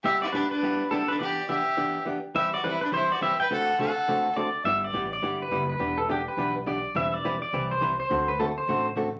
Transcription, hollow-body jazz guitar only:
X:1
M:4/4
L:1/8
Q:"Swing" 1/4=209
K:G
V:1 name="Hollow-body jazz guitar"
[G,B,EG] z [G,B,EG] z [G,B,EG] z [G,B,EG] z | [E,B,DG] z [E,B,DG] z [E,B,DG] z [E,B,DG] z | [E,G,CEB] z [E,G,CEB] z [E,G,CEB] z [E,G,CEB] z | [D,A,CFA] z [D,A,CFA] z [D,A,CFA] z [D,A,CFA] z |
[G,B,EG] z [G,B,EG] z [G,B,EG] z [G,B,EG] z | [E,B,DG] z [E,B,DG] z [E,B,DG] z [E,B,DG] z | [E,G,CEB] z [E,G,CEB] z [E,G,CEB] z [E,G,CEB] z | [D,A,CFA] z [D,A,CFA] z [D,A,CFA] z [D,A,CFA] z |]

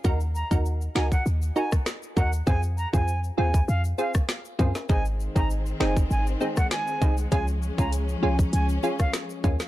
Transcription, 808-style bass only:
X:1
M:4/4
L:1/16
Q:1/4=99
K:Abmix
V:1 name="808-style bass" clef=bass
E,,3 E,,3 D,,2 E,,2 z4 E,,2 | F,,3 F,,3 E,,2 F,,2 z4 G,, z | A,,,3 A,,,3 G,,,2 A,,,2 z4 C,,2 | D,,3 D,,3 C,,2 D,,2 z4 E,, z |]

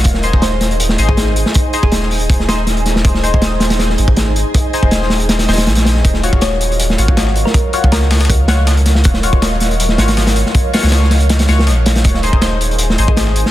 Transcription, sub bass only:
X:1
M:4/4
L:1/16
Q:1/4=160
K:Abmix
V:1 name="Sub bass" clef=bass
E,,,8- E,,,2 A,,,4- A,,, z | z3 E,,,12- E,,, | E,,,8- E,,,2 A,,,4- A,,, z | z3 E,,,6- E,,, E,,,2 B,,,4 |
E,,,8- E,,,2 A,,,4- A,,, z | z3 D,,12- D,, | E,,,8- E,,,2 A,,,4- A,,, z | z3 D,,6- D,, D,,2 B,,,4 |
E,,,8- E,,,2 A,,,4- A,,, z |]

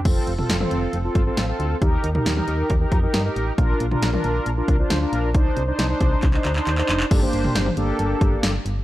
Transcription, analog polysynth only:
X:1
M:4/4
L:1/16
Q:1/4=136
K:Gm
V:1 name="Analog polysynth"
[CFA]3 [CFA]2 [CFA]3 z [CFA]2 [CFA]2 [CFA]3 | [EGB]3 [EGB]2 [EGB]3 z [EGB]2 [EGB]2 [EGB]3 | [DFB]3 [DFB]2 [DFB]3 z [DFB]2 [DFc]2 [DFB]3 | [DEc]3 [DEc]2 [DEc]3 z [DEc]2 [DEc]2 [DEc]3 |
[B,DGA] [B,DGc]4 z [B,DGA]6- [B,DGA] z3 |]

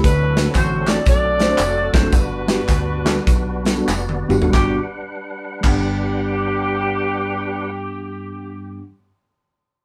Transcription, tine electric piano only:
X:1
M:4/4
L:1/16
Q:"Swing" 1/4=90
K:G
V:1 name="Tine electric piano"
z2 [A,CDFA] z3 [A,CDFA] z3 [A,CDFc] [A,CDFc] z2 [A,CDFA] [A,CDFA] | z2 [G,B,DFG] z3 [G,B,DFA] z3 [G,B,DFA] [G,B,DFA] z2 [G,B,DFG] [G,B,DFA] | [G,B,DF] z4 z [G,B,Df]8- [G,B,Df]2- | [G,B,Df]16 |]
V:2 name="Tine electric piano" clef=bass
D,6 z8 z2 | G,,6 z8 z2 | G,,2 z4 G,,8- G,,2- | G,,16 |]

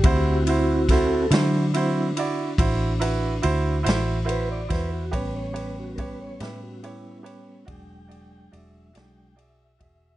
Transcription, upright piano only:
X:1
M:12/8
L:1/8
Q:3/8=47
K:D
V:1 name="Upright piano"
[EF=c] [EFc] [EFc] [EFc] [EFc] [EFd] [EFc] [EFB] [EFc] [EFc] [EFc] [EFc] | [GBc] [GBc] [GBc] [GBe] [GBc] [GBc] [F^Gd] [FGd] [FGd] [FGd] [FGd] [FGe] |]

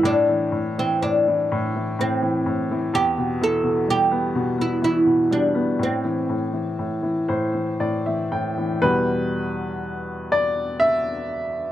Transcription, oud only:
X:1
M:3/4
L:1/16
Q:1/4=61
K:Am
V:1 name="Oud"
D3 C D4 C4 | G2 A2 G3 E E2 D2 | C8- C2 z2 | z12 |]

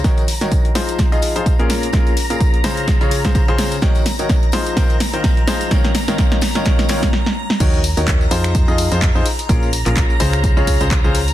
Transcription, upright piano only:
X:1
M:4/4
L:1/16
Q:"Swing 16ths" 1/4=127
K:Ebdor
V:1 name="Upright piano"
[E,EGBd] z2 [E,EGBd]2 z [F,EFAc]3 [F,EFAe]2 [F,EFAc] z [B,,DFAB]2 z | [B,,DFAB] z2 [B,,DFAB]2 z [D,DFAc]3 [D,DFAd]2 [D,DFAc] z [D,DFAc]2 z | [E,EGBd] z2 [E,EGBd]2 z [F,EFAc]2 [E,EFBc] z2 [E,EFBc]2 z [F,EFAc]2 | [E,EFBd] z2 [E,EFBd] [E,EFBd] z2 [E,EFBd] [E,EFBd] z [E,EFBd] z4 z |
[E,EGBd] z2 [E,EGBd]2 z [F,EFAc]3 [F,EFAe]2 [F,EFAc] z [EFAc] z2 | [B,,DFAB] z2 [B,,DFAB]2 z [D,DFAc]3 [D,DFAd]2 [D,DFAc] z [D,DFAc] z2 |]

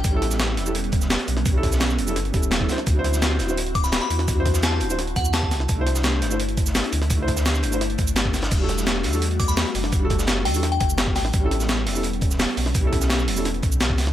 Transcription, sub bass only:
X:1
M:4/4
L:1/16
Q:1/4=170
K:Ador
V:1 name="Sub bass" clef=bass
A,,,6 E,,,6- E,,, z B,,,2- | B,,,6 E,,,2 G,,,2 E,,,4 z2 | D,,6 D,,,6- D,,, z E,,2- | E,,6 D,,,4 E,,4 C,,2 |
C,,6 G,,,6- G,,, z D,,2- | D,,6 G,,,4 A,,, G,,,4- G,,, | E,,,6 E,,6- E,, z F,,,2- | F,,,6 E,,4 F,,,4 A,,,2 |
A,,,6 E,,,6- E,,, z B,,,2- | B,,,6 E,,,4 B,,,4 D,,2 |]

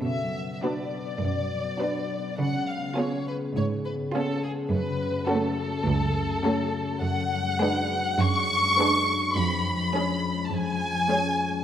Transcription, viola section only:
X:1
M:4/4
L:1/8
Q:1/4=103
K:C#phr
V:1 name="Viola section"
z2 [B,D]2 z2 [B,D]2 | z2 [B,C]2 z2 [B,C]2 | z2 [A,C]2 z2 [A,C]2 | z2 [G,D]2 z2 [G,D]2 |
z2 [G,C]2 z2 [G,C]2 |]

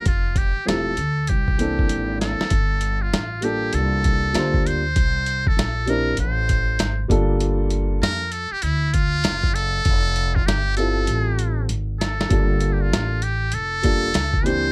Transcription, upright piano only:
X:1
M:4/4
L:1/8
Q:"Swing 16ths" 1/4=98
K:Gdor
V:1 name="Upright piano"
z2 [F,A,CEG] z2 [E,B,CDA]3 | z3 [G,B,DFA]3 [G,B,DFc] z | z3 [G,CDEB] z3 [G,B,DFA]- | [G,B,DFA]2 z6 |
z3 [G,CEFA]3 z2 | [G,B,DFA]3 z2 [G,B,DFA] z [E,B,CDG] |]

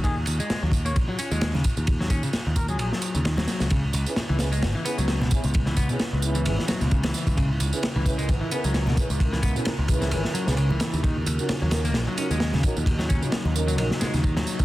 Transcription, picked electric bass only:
X:1
M:4/4
L:1/16
Q:"Swing 16ths" 1/4=131
K:C#dor
V:1 name="Picked electric bass" clef=bass
D,,2 D,, z2 D,,3 A,,, z2 D,,3 z D,,- | D,,2 D,, z2 D,,3 A,,, z2 D,,3 z C,,- | C,,2 C,, z2 C,,3 G,,, z2 C,,3 z C,,- | C,,2 C,, z2 C,,3 G,,, z2 C,,3 z C,,- |
C,,2 C,, z2 C,,3 G,,, z2 C,,3 z C,,- | C,,2 C,, z2 C,,3 G,,, z2 C,,3 z D,,- | D,,2 D,, z2 D,,3 A,,, z2 D,,3 z D,,- | D,,2 D,, z2 D,,3 A,,, z2 D,,3 z D,, |]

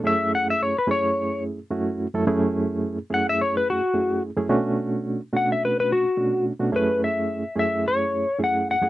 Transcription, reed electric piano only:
X:1
M:4/4
L:1/16
Q:"Swing 16ths" 1/4=108
K:F#m
V:1 name="Reed electric piano"
[F,,A,CEG]4- [F,,A,CEG] z [F,,A,CEG]4- [F,,A,CEG] z [F,,A,CEF]2 z [F,,A,CEA] | [F,,A,CEG]4- [F,,A,CEG] z [F,,A,CEG]4- [F,,A,CEG] z [F,,A,CEG]2 z [F,,A,CEG] | [B,,A,CDF]4- [B,,A,CDF] z [B,,A,CDF]4- [B,,A,CDF] z [B,,A,CDF]2 z [B,,A,CDF] | [F,,A,CEG]4- [F,,A,CEG] z [F,,A,CEG]4- [F,,A,CEG] z [F,,A,CEG]2 z [F,,A,CEG] |]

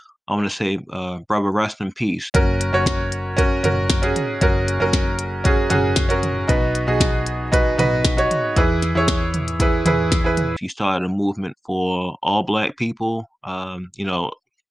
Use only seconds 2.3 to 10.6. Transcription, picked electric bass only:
X:1
M:4/4
L:1/16
Q:1/4=116
K:F#mix
V:1 name="Picked electric bass" clef=bass
F,,,3 F,,,6- F,,, F,,,4 z2 | F,,,3 F,,,6- F,,, F,,,6 | B,,,3 B,,,6- B,,, B,,,4 z2 | E,,3 E,,6- E,, E,,6 |]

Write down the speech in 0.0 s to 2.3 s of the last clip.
I want to say, uh, brother, rest in peace.